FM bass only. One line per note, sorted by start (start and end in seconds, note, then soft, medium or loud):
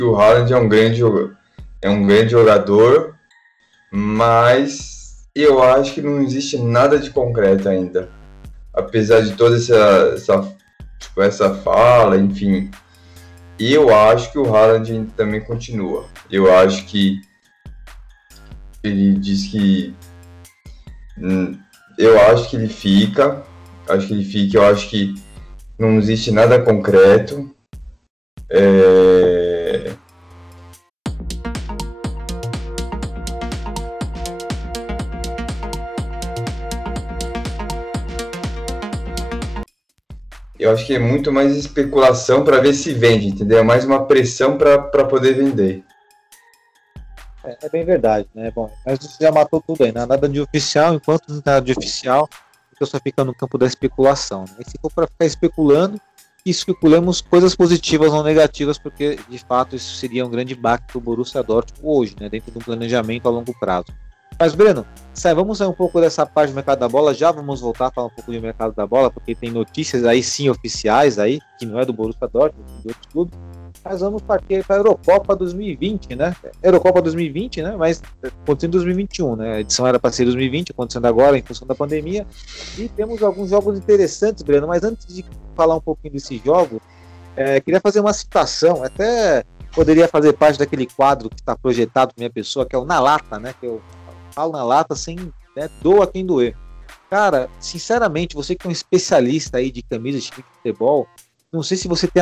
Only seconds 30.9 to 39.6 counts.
31.20 31.28 A#1 loud
31.30 31.41 A#1 loud
31.45 31.53 A#1 medium
31.80 31.90 G#1 loud
32.29 32.40 A#1 medium
32.43 32.51 A#2 medium
32.78 32.89 A#1 loud
32.92 33.10 A#1 loud
33.17 33.25 A#1 loud
33.27 33.38 A#1 loud
33.41 33.49 A#1 medium
33.76 33.87 G#1 loud
34.15 34.23 A#1 medium
34.64 34.72 A#1 medium
34.89 34.97 A#1 medium
35.13 35.21 A#1 loud
35.24 35.35 A#1 loud
35.38 35.46 A#1 medium
35.73 35.84 G#1 loud
36.22 36.33 A#1 medium
36.36 36.44 A#2 medium
36.71 36.82 A#1 loud
36.86 37.04 A#1 loud
37.10 37.18 A#1 loud
37.20 37.31 A#1 loud
37.35 37.43 A#1 medium
37.70 37.81 G#1 loud
38.09 38.17 A#1 medium
38.68 38.79 A#1 medium
39.07 39.15 A#1 loud
39.17 39.28 A#1 loud
39.32 39.39 A#1 medium